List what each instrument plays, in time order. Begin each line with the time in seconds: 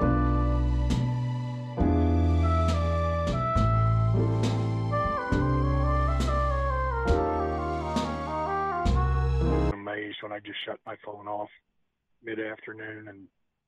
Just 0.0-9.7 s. Already playing: muted trumpet D5, string section A5
0.00 upright bass B1, grand piano A3 B3 D4 F4 B4, string section D5 B5, brush sweep
0.90 upright bass B2, snare, hi-hat pedal
1.77 upright bass E2, grand piano F3 B3 D4 E4, string section G#4 E5 D6, brush sweep
1.82 grand piano G#4
2.44 muted trumpet E5
2.68 snare, hi-hat pedal
2.73 muted trumpet D5
3.27 upright bass B1, snare
3.33 muted trumpet E5
3.54 upright bass A1, string section A4 G5 C6, brush sweep, snare
4.14 grand piano G3 A3 C4
4.18 grand piano E4 A4
4.43 snare, hi-hat pedal
4.92 muted trumpet D5
5.05 muted upright bass stroke
5.18 muted trumpet B4
5.29 upright bass C2, grand piano C4 D4 G4 A4, brush sweep, snare
5.41 muted trumpet C5
5.63 muted trumpet C#5
5.84 muted trumpet D5
6.08 muted trumpet E5
6.20 snare, hi-hat pedal
6.28 muted trumpet D5
6.51 muted trumpet C#5
6.70 muted trumpet C5
6.93 muted trumpet A#4
7.05 upright bass D#2, grand piano F3 A#3 C#4 D#4, string section G4 F5 C#6, brush sweep, snare
7.10 grand piano G4
7.15 muted trumpet A4
7.40 muted trumpet G4
7.59 muted trumpet F4
7.82 muted trumpet D#4
7.96 snare, hi-hat pedal
8.04 muted trumpet C#4
8.27 muted trumpet D#4
8.47 muted trumpet G4
8.72 muted trumpet F4
8.85 upright bass C2, string section A#4 G#5 E6, brush sweep, snare
8.95 muted trumpet F#4
9.41 grand piano E3 A#3
9.46 grand piano C4 D#4
9.52 grand piano G#4